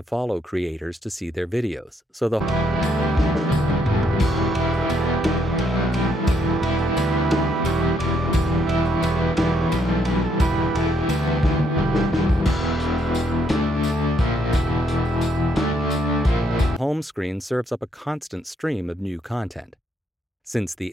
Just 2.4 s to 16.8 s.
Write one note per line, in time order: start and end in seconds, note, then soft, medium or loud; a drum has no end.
2.40 3.15 E3 medium
2.40 4.19 E3 medium
2.40 3.50 G3 medium
2.40 4.19 G3 medium
2.40 2.81 B3 medium
2.40 4.19 B3 medium
2.40 2.51 C#5 loud
2.47 2.74 E1 medium
2.47 4.54 E4 medium
2.47 ride medium
2.53 2.86 B4 medium
2.81 3.35 D2 medium
2.81 4.90 B3 medium
2.81 ride medium
2.81 tambourine medium
2.86 3.02 A4 medium
3.01 3.17 G4 medium
3.01 tambourine soft
3.16 3.85 E3 medium
3.16 kick medium
3.16 snare medium
3.35 snare medium
3.50 3.78 E1 medium
3.50 5.60 G3 medium
3.50 high tom medium
3.50 tambourine loud
3.70 mid tom medium
3.85 4.12 E1 medium
3.85 4.19 E3 medium
3.85 mid tom medium
3.92 4.07 A4 medium
4.03 floor tom medium
4.10 4.24 B4 medium
4.20 4.47 E1 medium
4.20 5.24 E3 medium
4.20 5.27 G3 soft
4.20 kick loud
4.20 crash medium
4.20 tambourine medium
4.24 5.26 E3 medium
4.24 5.28 B3 medium
4.24 4.56 C#5 medium
4.54 4.81 E1 medium
4.54 6.62 E4 medium
4.54 ride medium
4.60 4.90 B4 medium
4.74 tambourine soft
4.90 5.16 E1 medium
4.90 6.96 B3 medium
4.90 ride medium
4.90 tambourine medium
4.97 5.11 A4 medium
5.13 5.42 G4 medium
5.23 5.50 E1 medium
5.23 5.94 E3 medium
5.23 snare loud
5.23 ride loud
5.23 tambourine soft
5.28 5.57 E3 soft
5.28 5.57 G3 soft
5.28 5.58 B3 medium
5.58 6.11 B1 medium
5.58 7.64 G3 medium
5.58 ride medium
5.62 5.78 E4 medium
5.77 5.94 F#4 medium
5.92 6.29 E3 medium
5.92 6.11 G4 medium
5.92 ride medium
5.92 tambourine soft
6.09 6.63 A4 loud
6.24 6.54 E1 medium
6.24 7.63 E3 medium
6.24 7.64 G3 soft
6.24 7.64 B3 medium
6.24 kick loud
6.24 ride loud
6.24 tambourine medium
6.29 7.30 E3 medium
6.60 6.88 E1 medium
6.60 8.66 E4 medium
6.60 6.68 B4 medium
6.60 ride medium
6.79 6.88 A4 loud
6.79 tambourine soft
6.97 7.50 D2 medium
6.97 9.02 B3 medium
6.97 7.67 B4 loud
6.97 ride medium
6.97 tambourine loud
7.31 7.99 E3 medium
7.31 snare loud
7.31 ride loud
7.31 tambourine soft
7.64 7.91 E1 loud
7.64 7.95 E3 medium
7.64 9.71 G3 medium
7.64 7.96 G3 soft
7.64 7.96 B3 medium
7.64 7.81 C#5 loud
7.64 ride medium
7.64 tambourine loud
7.99 8.26 E1 medium
7.99 8.33 E3 medium
7.99 8.70 D5 loud
7.99 ride medium
7.99 tambourine soft
8.33 8.61 E1 medium
8.33 9.38 E3 medium
8.33 9.33 E3 medium
8.33 9.33 G3 medium
8.33 9.34 B3 medium
8.33 kick loud
8.33 ride medium
8.33 tambourine loud
8.67 8.94 E1 medium
8.67 10.75 E4 medium
8.67 8.85 E5 loud
8.67 ride medium
8.85 9.03 C#5 loud
8.85 tambourine soft
9.02 9.29 E1 medium
9.02 10.74 B3 medium
9.02 9.19 C#5 medium
9.02 ride medium
9.02 tambourine loud
9.37 9.64 E1 loud
9.37 9.68 E3 soft
9.37 10.05 E3 medium
9.37 9.68 G3 soft
9.37 9.68 B3 medium
9.37 9.55 D5 medium
9.37 snare loud
9.37 ride loud
9.37 tambourine soft
9.54 9.72 C#5 medium
9.71 10.25 B1 loud
9.71 11.44 G3 medium
9.71 9.79 B4 loud
9.71 ride medium
9.71 tambourine loud
9.90 10.07 A4 medium
10.05 10.40 E3 medium
10.05 10.22 B4 medium
10.05 ride medium
10.05 tambourine soft
10.24 10.41 A4 loud
10.40 10.67 E1 medium
10.40 10.86 E3 medium
10.40 11.43 E3 medium
10.40 10.86 G3 soft
10.40 10.87 B3 medium
10.40 10.76 B4 loud
10.40 kick loud
10.40 ride medium
10.40 tambourine medium
10.74 11.01 E1 loud
10.74 12.47 E4 medium
10.74 10.92 A4 medium
10.74 ride medium
10.74 tambourine soft
10.89 12.41 G4 medium
11.09 11.62 D2 loud
11.09 12.47 B3 medium
11.09 ride medium
11.09 tambourine loud
11.43 12.12 E3 medium
11.43 kick medium
11.43 snare medium
11.59 high tom medium
11.75 12.04 E1 loud
11.75 12.07 E3 medium
11.75 12.08 G3 soft
11.75 12.47 G3 medium
11.75 12.08 B3 medium
11.95 snare medium
12.12 12.38 E1 medium
12.12 12.47 E3 medium
12.12 snare medium
12.29 kick loud
12.29 tambourine soft
12.45 13.46 E1 medium
12.45 13.49 E2 medium
12.45 13.49 B2 medium
12.45 13.49 E3 loud
12.45 13.49 B3 medium
12.45 13.48 E4 medium
12.45 13.49 G4 medium
12.45 13.49 B4 medium
12.45 kick loud
12.45 crash loud
12.45 tambourine medium
12.80 closed hi-hat medium
12.98 tambourine soft
13.15 closed hi-hat medium
13.15 tambourine medium
13.49 14.15 D2 loud
13.49 14.17 D3 medium
13.49 14.18 A3 loud
13.49 14.19 A3 medium
13.49 14.18 D4 medium
13.49 14.19 D4 medium
13.49 14.19 A4 medium
13.49 14.19 D5 medium
13.49 snare loud
13.49 closed hi-hat medium
13.49 tambourine soft
13.83 closed hi-hat medium
13.83 tambourine medium
14.18 14.51 A#1 medium
14.18 14.53 A#2 medium
14.18 14.53 F3 loud
14.18 14.53 A#3 medium
14.18 15.56 E4 medium
14.18 15.56 G4 medium
14.18 15.56 E5 medium
14.18 15.56 B5 medium
14.18 kick loud
14.18 closed hi-hat medium
14.18 tambourine soft
14.53 15.53 E1 medium
14.53 15.55 E2 medium
14.53 15.55 B2 medium
14.53 15.56 E3 medium
14.53 kick loud
14.53 closed hi-hat medium
14.53 tambourine medium
14.88 closed hi-hat medium
15.05 tambourine soft
15.21 closed hi-hat medium
15.21 tambourine medium
15.55 16.21 D2 loud
15.55 16.24 D3 medium
15.55 16.24 A3 loud
15.55 16.26 A3 medium
15.55 16.25 D4 medium
15.55 16.26 D4 medium
15.55 16.26 A4 medium
15.55 16.26 D5 medium
15.55 snare loud
15.55 closed hi-hat medium
15.55 tambourine soft
15.90 closed hi-hat medium
15.90 tambourine loud
16.24 16.58 A#1 medium
16.24 16.58 A#2 medium
16.24 16.58 F3 medium
16.24 16.59 A#3 loud
16.24 16.77 E4 medium
16.24 16.77 G4 medium
16.24 16.77 E5 medium
16.24 16.77 B5 medium
16.24 kick loud
16.24 closed hi-hat medium
16.24 tambourine soft
16.59 16.77 E1 medium
16.59 16.77 E2 loud
16.59 16.77 B2 loud
16.59 16.77 E3 loud
16.59 kick loud
16.59 closed hi-hat medium
16.59 tambourine medium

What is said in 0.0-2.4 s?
follow creators to see their videos, so the